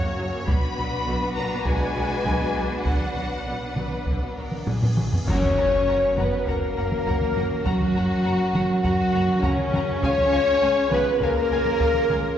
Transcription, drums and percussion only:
0.48 taiko
1.65 taiko
2.25 taiko
2.86 taiko
3.01 taiko mid
3.76 taiko mid
4.06 taiko
4.52 taiko mid
4.67 taiko low-mid
4.82 taiko low-mid
4.97 taiko mid
5.12 taiko low
5.28 concert bass drum, taiko, crash
5.43 taiko mid
6.18 taiko mid
6.47 taiko
6.92 taiko mid
7.07 taiko
7.22 taiko mid
7.37 taiko mid
7.66 taiko
7.81 taiko mid
8.55 taiko mid
8.84 taiko
9.29 taiko mid
9.43 taiko
9.58 taiko mid
9.73 taiko mid
10.03 taiko
10.18 taiko mid
10.91 taiko mid
11.20 taiko
11.65 taiko mid
11.80 taiko
11.94 taiko mid
12.10 taiko mid

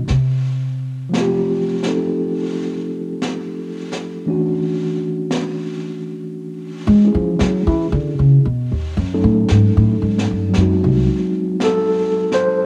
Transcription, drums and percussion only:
0.08 brush sweep, snare
1.14 brush sweep, snare
1.83 snare
2.17 brush sweep
3.22 brush sweep, snare
3.92 snare
4.26 brush sweep
5.31 brush sweep, snare
6.35 brush sweep
7.39 brush sweep, snare
8.43 brush sweep
9.48 brush sweep, snare
10.18 snare
10.54 brush sweep, snare
11.60 brush sweep, snare
12.32 snare

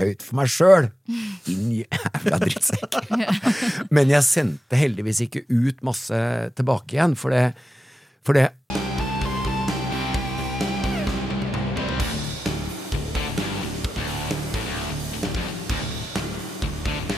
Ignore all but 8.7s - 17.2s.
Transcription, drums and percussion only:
8.75 snare, open hi-hat
8.98 kick, open hi-hat
9.21 kick, open hi-hat
9.45 kick, open hi-hat
9.68 snare, open hi-hat
9.92 open hi-hat
10.14 kick, open hi-hat
10.38 open hi-hat
10.61 snare, open hi-hat
10.84 kick, open hi-hat
11.07 kick, snare
11.30 high tom
11.42 high tom
11.54 mid tom
11.77 floor tom
11.89 floor tom
12.00 kick, crash
12.23 open hi-hat
12.46 snare, open hi-hat
12.69 open hi-hat
12.92 kick, open hi-hat
13.15 kick, open hi-hat
13.38 snare, open hi-hat
13.61 open hi-hat
13.73 snare
13.84 kick, open hi-hat
13.96 kick
14.07 open hi-hat
14.31 snare, open hi-hat
14.54 kick, open hi-hat
14.77 open hi-hat
15.00 open hi-hat
15.23 snare, open hi-hat
15.35 kick
15.46 open hi-hat
15.69 kick, crash
15.92 open hi-hat
16.15 snare, open hi-hat
16.39 open hi-hat
16.62 kick, open hi-hat
16.85 kick, open hi-hat
17.09 snare, open hi-hat

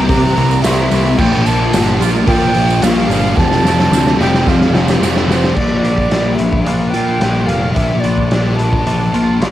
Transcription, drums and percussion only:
0.09 kick, open hi-hat, tambourine
0.36 open hi-hat, tambourine
0.51 tambourine
0.64 snare, open hi-hat, tambourine
0.91 open hi-hat, tambourine
1.06 tambourine
1.18 kick, tambourine, crash
1.33 tambourine
1.46 open hi-hat, tambourine
1.73 snare, open hi-hat, tambourine
1.88 tambourine
2.01 open hi-hat, tambourine
2.16 tambourine
2.27 kick, open hi-hat, tambourine
2.54 open hi-hat, tambourine
2.70 tambourine
2.82 snare, open hi-hat, tambourine
3.10 open hi-hat, tambourine
3.37 kick, snare, tambourine
3.51 snare, tambourine
3.65 snare, tambourine
3.79 snare, tambourine
3.93 snare, tambourine
4.07 snare
4.21 snare
4.34 snare, tambourine
4.47 kick, snare, tambourine
4.61 snare, tambourine
4.75 snare, tambourine
4.88 snare, tambourine
5.03 snare, tambourine
5.16 snare
5.31 snare, tambourine
5.44 snare
5.57 kick, crash
5.84 closed hi-hat
5.98 kick
6.11 snare, closed hi-hat
6.39 closed hi-hat
6.53 kick
6.66 closed hi-hat
6.94 closed hi-hat
7.21 snare, closed hi-hat
7.48 closed hi-hat
7.76 kick, closed hi-hat
8.04 closed hi-hat
8.18 kick
8.31 snare, closed hi-hat
8.59 closed hi-hat
8.73 kick
8.87 closed hi-hat
9.14 closed hi-hat
9.42 snare, closed hi-hat

